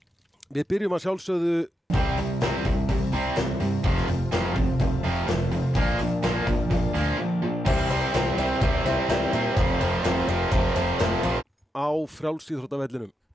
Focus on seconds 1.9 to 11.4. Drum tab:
CC |----------------|----------------|----------------|x---------------|
RD |----------------|----------------|----------------|--x-x-x-x-x-x-x-|
HH |o-o-o-o-o-o-o-o-|o-o-o-o-o-o-o-o-|o-o-o-o-o-o-----|----------------|
SD |----o-------o---|-o--o-------o---|----o-----------|----o-----o-o---|
BD |o-----o-o-------|o-----o-o-------|o-----o-o-------|o-------o-------|

CC |----------------|
RD |x-x-x-x-x-x-x-x-|
HH |----------------|
SD |----o-------o---|
BD |o-------o-------|